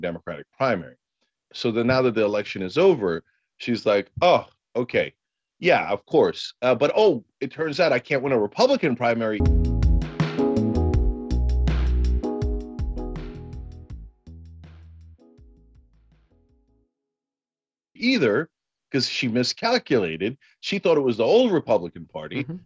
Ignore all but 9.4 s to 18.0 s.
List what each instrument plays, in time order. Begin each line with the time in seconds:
Already playing: analog synth bass E2, fm electric piano B3 C#4 E4 G#4
9.46 kick, closed hi-hat
9.64 analog synth bass A1, closed hi-hat
9.83 analog synth bass E2, kick, closed hi-hat
10.02 snare, closed hi-hat
10.20 snare, closed hi-hat
10.38 fm electric piano B3 C#4 E4 G#4, closed hi-hat
10.57 analog synth bass A2, closed hi-hat
10.74 analog synth bass E2, fm electric piano B3 D#4 F#4 G#4, closed hi-hat
10.94 analog synth bass E1, kick, closed hi-hat
11.31 analog synth bass B1, closed hi-hat
11.49 closed hi-hat
11.68 snare, closed hi-hat
11.87 closed hi-hat
12.05 closed hi-hat
12.23 fm electric piano B3 D#4 F#4 G#4, closed hi-hat
12.42 kick, closed hi-hat
12.60 closed hi-hat
12.79 analog synth bass E1, kick, closed hi-hat
12.96 fm electric piano B3 D#4 F#4 G#4, closed hi-hat
13.16 snare, closed hi-hat
13.35 analog synth bass E1, closed hi-hat
13.53 kick, closed hi-hat
13.72 closed hi-hat
13.90 analog synth bass A1, kick, closed hi-hat
14.27 analog synth bass E2, closed hi-hat
14.45 closed hi-hat
14.64 snare, closed hi-hat
14.83 closed hi-hat
15.01 closed hi-hat
15.18 fm electric piano B3 C#4 E4 G#4, closed hi-hat
15.38 kick, closed hi-hat
15.57 analog synth bass A1, closed hi-hat
15.75 kick, closed hi-hat
15.93 snare, closed hi-hat
16.12 snare, closed hi-hat
16.30 analog synth bass E1, fm electric piano B3 C#4 E4 G#4, closed hi-hat
16.49 kick, closed hi-hat
16.67 analog synth bass A1, fm electric piano B3 C#4 E4 G#4, closed hi-hat